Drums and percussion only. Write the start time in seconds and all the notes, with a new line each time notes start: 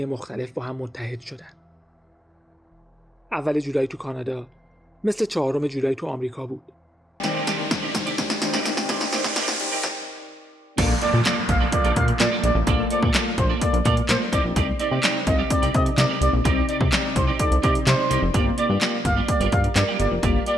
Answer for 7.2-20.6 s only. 7.24 snare, closed hi-hat
7.47 snare, closed hi-hat
7.71 kick, snare, closed hi-hat
7.95 kick, snare, closed hi-hat
8.07 closed hi-hat
8.18 kick, snare, closed hi-hat
8.30 snare, closed hi-hat
8.42 snare, closed hi-hat
8.54 snare
8.65 snare, closed hi-hat
8.77 snare
8.89 kick, snare, closed hi-hat
9.01 snare
9.12 snare, closed hi-hat
9.24 kick, snare
9.36 snare, closed hi-hat
9.48 snare
9.60 closed hi-hat
9.83 kick, snare
10.78 kick, closed hi-hat, crash
11.01 closed hi-hat
11.25 snare, clap, closed hi-hat
11.49 kick, closed hi-hat
11.72 kick, closed hi-hat
11.85 closed hi-hat
11.96 kick, closed hi-hat
12.08 closed hi-hat
12.20 snare, clap, closed hi-hat
12.44 closed hi-hat
12.67 kick, closed hi-hat
12.90 closed hi-hat
13.03 kick
13.14 snare, clap, closed hi-hat
13.38 kick, closed hi-hat
13.61 kick, closed hi-hat
13.74 closed hi-hat
13.85 kick, closed hi-hat
13.97 closed hi-hat
14.09 snare, clap, closed hi-hat
14.33 kick, closed hi-hat
14.56 kick, closed hi-hat
14.80 closed hi-hat
15.03 snare, clap, closed hi-hat
15.27 kick, closed hi-hat
15.50 kick, closed hi-hat
15.63 closed hi-hat
15.74 kick, closed hi-hat
15.86 closed hi-hat
15.98 snare, clap, closed hi-hat
16.22 closed hi-hat
16.45 kick, closed hi-hat
16.69 closed hi-hat
16.81 kick
16.92 snare, clap, closed hi-hat
17.16 kick, closed hi-hat
17.39 kick, closed hi-hat
17.52 closed hi-hat
17.63 kick, closed hi-hat
17.75 closed hi-hat
17.87 snare, clap, closed hi-hat
18.11 closed hi-hat
18.34 kick, closed hi-hat
18.58 closed hi-hat
18.81 snare, clap, closed hi-hat
19.05 kick, closed hi-hat
19.28 kick, closed hi-hat
19.41 closed hi-hat
19.52 kick, closed hi-hat
19.64 closed hi-hat
19.76 snare, clap, closed hi-hat
20.00 closed hi-hat
20.23 kick, closed hi-hat
20.46 closed hi-hat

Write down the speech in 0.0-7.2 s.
مختلف با هم متحد شدند. اول جولای تو کانادا. مثل چهارم جولای تو آمریکا بود.